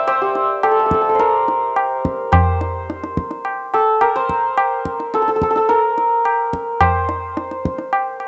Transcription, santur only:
0.00 0.45 A#4 medium
0.00 2.26 D5 medium
0.00 2.25 E5 medium
0.00 1.45 G5 medium
0.07 1.14 C5 medium
0.22 3.35 G4 medium
0.63 0.71 A4 medium
0.71 0.79 A4 medium
0.79 0.86 A4 medium
0.86 0.94 A4 medium
0.94 1.01 A4 medium
1.01 1.09 A4 medium
1.09 1.26 A4 medium
1.15 2.32 C5 medium
1.20 3.80 A#4 medium
2.32 4.15 C5 medium
3.74 4.07 A4 medium
4.01 5.20 A#4 medium
4.16 6.80 C5 medium
5.14 5.21 A4 medium
5.22 5.28 A4 medium
5.29 5.36 A4 medium
5.36 5.43 A4 medium
5.43 5.50 A4 medium
5.51 5.57 A4 medium
5.57 5.75 A4 medium
5.69 8.27 A#4 medium
6.81 8.27 C5 medium

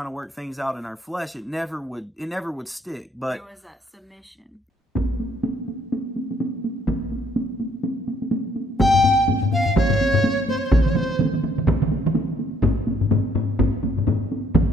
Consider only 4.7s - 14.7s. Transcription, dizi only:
8.80 9.24 G5 medium
9.53 9.75 F5 medium
9.77 10.44 C#5 medium
10.48 10.59 C5 medium
10.58 10.67 C#5 medium
10.66 10.73 C5 medium
10.72 10.83 C#5 medium
10.82 10.91 C5 medium
10.90 10.98 C#5 medium
10.96 11.20 C5 medium

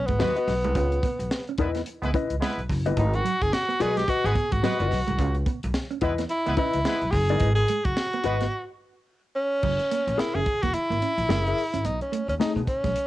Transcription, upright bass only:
0.09 0.18 G#1 medium
0.19 0.33 D#2 loud
0.47 0.64 B1 loud
0.64 0.75 C2 medium
0.75 0.97 C#2 loud
1.19 1.28 B1 medium
1.58 1.81 E2 medium
2.02 2.11 C#2 medium
2.30 2.39 C#2 medium
2.58 2.67 B1 medium
2.70 2.86 F#1 loud
2.86 2.95 G1 medium
2.97 3.19 G#1 loud
3.41 3.51 F#1 medium
3.80 4.03 B1 medium
4.24 4.34 G#1 medium
4.52 4.61 G#1 medium
4.80 4.89 F#1 medium
4.91 5.05 B1 loud
5.08 5.19 C2 loud
5.19 5.41 C#2 loud
5.64 5.73 B1 loud
6.02 6.24 E2 medium
6.47 6.56 C#2 medium
6.74 6.83 C#2 medium
7.02 7.11 B1 medium
7.13 7.30 F#1 loud
7.30 7.39 G1 medium
7.41 7.63 G#1 loud
7.85 7.94 F#1 medium
8.24 8.46 G#1 medium
9.63 9.76 F#1 loud
10.07 10.16 A#1 medium
10.18 muted upright bass stroke soft
10.35 10.44 F#1 medium
10.63 10.72 E1 medium
10.90 10.99 G#1 medium
11.18 11.27 A#1 medium
11.29 11.51 F#1 loud
11.74 11.82 G#1 medium
11.85 11.98 B1 medium
12.28 12.37 D#2 medium
12.39 muted upright bass stroke medium
12.56 12.65 B2 medium
12.84 12.93 B1 medium

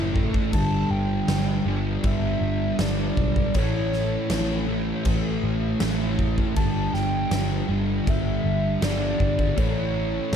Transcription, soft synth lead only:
0.54 0.92 A5 loud
0.90 1.66 G5 loud
2.06 2.82 E5 loud
2.80 3.57 D5 loud
3.56 5.06 C#5 loud
6.56 6.95 A5 loud
6.94 7.69 G5 loud
8.09 8.84 E5 loud
8.83 9.60 D5 loud
9.58 10.36 C#5 loud

